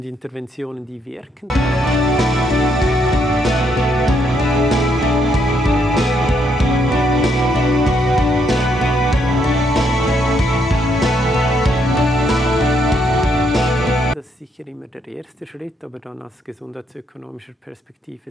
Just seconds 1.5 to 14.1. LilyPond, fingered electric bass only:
\new Staff \with { instrumentName = "Fingered electric bass" } { \clef bass \time 4/4 \key d \lydian \tempo 4 = 95 b,,8 b,,8 b,,8 b,,8 b,,8 a,,8 b,,8 b,,8 | b,,8 b,,8 b,,8 b,,8 b,,8 gis,,8 b,,8 b,,8 | b,,8 b,,8 b,,8 b,,8 b,,8 a,,8 b,,8 b,,8 | b,,8 b,,8 b,,8 b,,8 b,,8 a,,8 b,,8 b,,8 |
b,,8 b,,8 b,,8 b,,8 b,,8 a,,8 b,,8 b,,8 | }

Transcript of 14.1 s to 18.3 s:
Das ist sicher immer der erste Schritt, aber dann aus gesundheitsökonomischer Perspektive